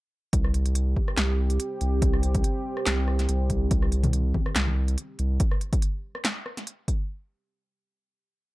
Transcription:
0.33 sub bass C2, analog synth pad C4 G4, kick, closed hi-hat
0.44 cross-stick
0.54 closed hi-hat
0.66 closed hi-hat
0.75 closed hi-hat
0.96 kick
1.08 cross-stick
1.17 sub bass C2, snare, clap, closed hi-hat
1.50 closed hi-hat
1.60 closed hi-hat
1.81 sub bass C2, closed hi-hat
2.02 kick, closed hi-hat
2.13 cross-stick
2.23 closed hi-hat
2.35 kick, closed hi-hat
2.44 closed hi-hat
2.77 cross-stick
2.86 sub bass C2, snare, clap, closed hi-hat
3.08 cross-stick
3.19 snare, closed hi-hat
3.29 sub bass C2, closed hi-hat
3.50 kick, closed hi-hat
3.71 sub bass C2, kick, closed hi-hat
3.82 cross-stick
3.92 closed hi-hat
4.03 closed hi-hat, high conga, low conga
4.13 closed hi-hat
4.34 kick, high conga
4.46 cross-stick
4.56 sub bass C2, snare, clap, closed hi-hat
4.67 high conga
4.88 closed hi-hat
4.98 closed hi-hat
5.19 sub bass C2, closed hi-hat
5.40 kick, closed hi-hat
5.51 cross-stick
5.61 closed hi-hat
5.73 kick, closed hi-hat
5.82 closed hi-hat
6.15 cross-stick
6.25 snare, clap, closed hi-hat
6.46 cross-stick
6.57 snare, closed hi-hat
6.67 closed hi-hat
6.88 kick, closed hi-hat

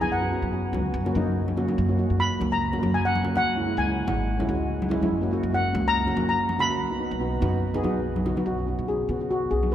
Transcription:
Already playing: upright bass E2
0.00 steel pan B3 E4 G#4 G#5, high conga
0.10 upright bass F#2, steel pan F#5
0.20 steel pan B3 C#4 F#4
0.31 steel pan B3 C#4 F#4
0.42 upright bass F#2
0.52 steel pan B3 C#4 F#4
0.72 upright bass C#2, steel pan B3 C#4 F#4, high conga, low conga
0.94 upright bass F#2
1.05 steel pan A#3 C#4 F#4, low conga
1.15 upright bass F#2, steel pan A#3 C#4 D#4, high conga
1.48 high conga
1.56 steel pan A#3 C#4 F#4, low conga
1.67 steel pan A#3 C#4 F#4, high conga
1.78 upright bass F#2
1.88 steel pan A#3 C#4 F#4
1.97 steel pan A#3 C#4 F#4
2.10 upright bass F#2
2.18 steel pan A#3 C#4 F#4 B5
2.39 upright bass C#2, steel pan A#3 C#4 F#4, high conga, low conga
2.52 steel pan A#5
2.72 steel pan A#3 C#4 F#4, low conga
2.81 upright bass F#2, steel pan A#3 C#4 F#4, high conga
2.94 steel pan G#5
3.05 steel pan F#5
3.15 high conga
3.23 steel pan A#3 C#4 F#4, low conga
3.35 steel pan A#3 C#4 F#4 F#5, high conga
3.45 upright bass C#2
3.55 steel pan G#3 C#4 E4
3.65 steel pan G#3 C#4 E4
3.77 upright bass C#2, steel pan G#5
3.85 steel pan G#3 C#4 E4
4.07 upright bass G#1, steel pan G#3 C#4 E4 F#5, high conga, low conga
4.38 steel pan G#3 C#4 E4, low conga
4.48 upright bass C#2, steel pan G#3 C#4 F#4
4.82 high conga
4.89 steel pan G#3 C#4 E4, low conga
5.01 steel pan G#3 C#4 E4, high conga
5.11 upright bass F#2
5.21 steel pan A#3 C#4 F#4
5.31 steel pan A#3 C#4 F#4
5.43 upright bass F#2
5.52 steel pan A#3 C#4 F#4 F#5
5.72 upright bass C#2, steel pan A#3 C#4 F#4, high conga, low conga
5.88 steel pan A#5
6.05 steel pan A#3 C#4 F#4, low conga
6.15 upright bass F#2, steel pan A#3 C#4 F#4, high conga
6.29 steel pan A#5
6.49 high conga
6.57 steel pan A#3 C#4 F#4 B5, low conga
6.69 steel pan A#3 C#4 F#4
6.79 upright bass B1
6.90 steel pan B3 D#4 F#4
6.98 steel pan B3 D#4 F#4
7.11 upright bass B1
7.20 steel pan B3 D#4 F#4
7.41 upright bass F#2, steel pan B3 D#4 F#4, high conga, low conga
7.74 steel pan B3 D#4 G#4, low conga
7.83 upright bass B1, steel pan B3 D#4 F#4, high conga
8.16 high conga
8.25 steel pan B3 D#4 F#4, low conga
8.36 steel pan B3 D#4 F#4, high conga
8.46 upright bass B1, steel pan F#4
8.57 steel pan B3 C#4 F#4
8.66 steel pan B3 C#4 F#4
8.79 upright bass B2
8.87 steel pan B3 C#4 F#4 G#4
9.08 upright bass B2, steel pan B3 C#4 F#4, low conga
9.19 steel pan B3 C#4 F#4
9.31 steel pan F#4
9.50 upright bass B1, steel pan B3 C#4 F#4 G#4
9.63 high conga
9.71 steel pan B3

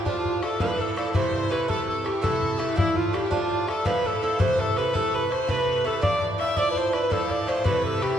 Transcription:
0.05 bouzouki A2 F3 D4, fiddle F4, alto saxophone F4, bodhran
0.25 bodhran
0.42 bouzouki F3 D4 E4, fiddle A4, alto saxophone A4, bodhran
0.59 bouzouki A2 F3 D4 E4, fiddle B4, alto saxophone B4, bodhran
0.78 fiddle A4, alto saxophone A4, bodhran
0.96 bouzouki A2 F3 D4 E4, alto saxophone A4, bodhran
1.13 bouzouki C3 E3 A3 E4, fiddle C5, alto saxophone C5, bodhran
1.49 bouzouki C3 E3 A3 E4, fiddle B4, alto saxophone B4, bodhran
1.68 bouzouki C3 E3 A3 E4, fiddle A4, alto saxophone A4, bodhran
1.88 alto saxophone A4, fiddle A4, bodhran
2.04 bouzouki E3 A3 E4, alto saxophone G4, fiddle G4, bodhran
2.21 bouzouki C3 E3 A3 E4, alto saxophone A4, fiddle A4, bodhran
2.43 bodhran
2.58 bouzouki C3 E3 A3 E4, alto saxophone E4, bodhran
2.76 bouzouki A2 F3 D4 E4, alto saxophone E4, fiddle E4, bodhran
2.96 alto saxophone F4, fiddle F4
3.11 bouzouki A2 F3 D4 E4, fiddle G4 A4, alto saxophone G4, bodhran
3.27 fiddle E4
3.31 bouzouki A2 F3 D4, fiddle F4, alto saxophone F4, bodhran
3.51 bodhran
3.67 bouzouki F3 D4 E4, alto saxophone A4, fiddle A4, bodhran
3.85 bouzouki A2 F3 D4 E4, fiddle B4, alto saxophone B4, bodhran
4.05 fiddle A4, alto saxophone A4, bodhran
4.21 bouzouki A2 F3 D4 E4, alto saxophone A4
4.39 bouzouki C3 E3 A3 E4, alto saxophone C5, fiddle C5, bodhran
4.59 fiddle A4, alto saxophone A4
4.76 bouzouki C3 E3 A3 E4, fiddle B4, alto saxophone B4, bodhran
4.93 bouzouki C3 E3 A3 E4, fiddle A4, alto saxophone A4, bodhran
5.14 fiddle B4, alto saxophone B4, bodhran
5.31 bouzouki E3 A3 E4, fiddle C5, alto saxophone C5, bodhran
5.48 bouzouki C3 E3 A3 E4, alto saxophone B4, fiddle B4, bodhran
5.68 bodhran
5.84 bouzouki C3 E3 A3 E4, fiddle A4, alto saxophone A4, bodhran
6.01 bouzouki A2 F3 D4 E4, alto saxophone D5, fiddle D5, bodhran
6.38 bouzouki A2 F3 D4 E4, fiddle E5, alto saxophone E5, bodhran
6.56 bouzouki A2 F3 D4 E4, alto saxophone D5, fiddle D5, bodhran
6.71 alto saxophone B4
6.76 alto saxophone C5, fiddle C5, bodhran
6.92 bouzouki F3 D4 E4, alto saxophone B4, fiddle B4, bodhran
7.10 bouzouki A2 F3 D4 E4, fiddle A4, alto saxophone A4, bodhran
7.31 alto saxophone D5, bodhran
7.47 bouzouki A2 F3 D4 E4, alto saxophone C5, fiddle C5, bodhran
7.64 bouzouki C3 E3 A3 E4, alto saxophone B4, fiddle B4, bodhran
7.85 alto saxophone A4
8.01 bouzouki C3 E3 A3 E4, fiddle G4, alto saxophone G4, bodhran

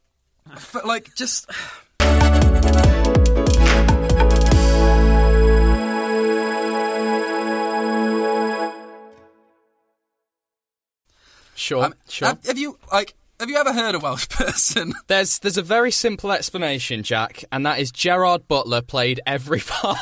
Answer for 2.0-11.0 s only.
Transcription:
Already playing: 808-style bass D2, supersaw synth D4 A4 C#5 E5 F#5, soft synth lead D5, digital synth lead F#5
2.00 felt piano A3 C#4 D4 F#4 C#5
2.21 808-style bass D2, supersaw synth D4 A4 C#5 E5 F#5, soft synth lead D5, digital synth lead F#5, closed hi-hat, high woodblock
2.41 felt piano A3 C#4 D4 F#4 C#5, kick, closed hi-hat
2.61 felt piano A3 C#4 E4 G#4 C#5, closed hi-hat
2.68 closed hi-hat
2.73 closed hi-hat
2.78 closed hi-hat
2.84 808-style bass A1, supersaw synth A3 E4 B4 C#5 A5, soft synth lead D5, digital synth lead A5, kick, closed hi-hat
3.03 felt piano A3 C#4 E4 G#4 C#5, soft synth lead B4, closed hi-hat
3.15 kick
3.26 closed hi-hat
3.35 felt piano A3 C#4 E4 G#4 C#5
3.46 soft synth lead B4, kick, closed hi-hat
3.50 closed hi-hat
3.54 808-style bass A1, supersaw synth A3 E4 B4 C#5 G#5, digital synth lead G#5, closed hi-hat
3.66 felt piano A3 C#4 E4 G#4 C#5, clap, closed hi-hat
3.88 felt piano A3 C#4 E4 G#4 E5, soft synth lead B4, kick, closed hi-hat, high woodblock
4.09 kick, closed hi-hat
4.19 felt piano A3 C#4 E4 G#4 C#5, high woodblock
4.31 closed hi-hat
4.36 closed hi-hat
4.41 closed hi-hat
4.46 felt piano A3 C#4, closed hi-hat
4.51 808-style bass A1, supersaw synth A3 E4 B4 C#5 G#5, felt piano E4 A4 C#5, soft synth lead A4, digital synth lead G#5, kick, crash

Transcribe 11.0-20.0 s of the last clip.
Sure, um, sure. Have, have you like have you ever heard a Welsh person? There's there's a very simple explanation, Jack, and that is Gerard Butler played every part.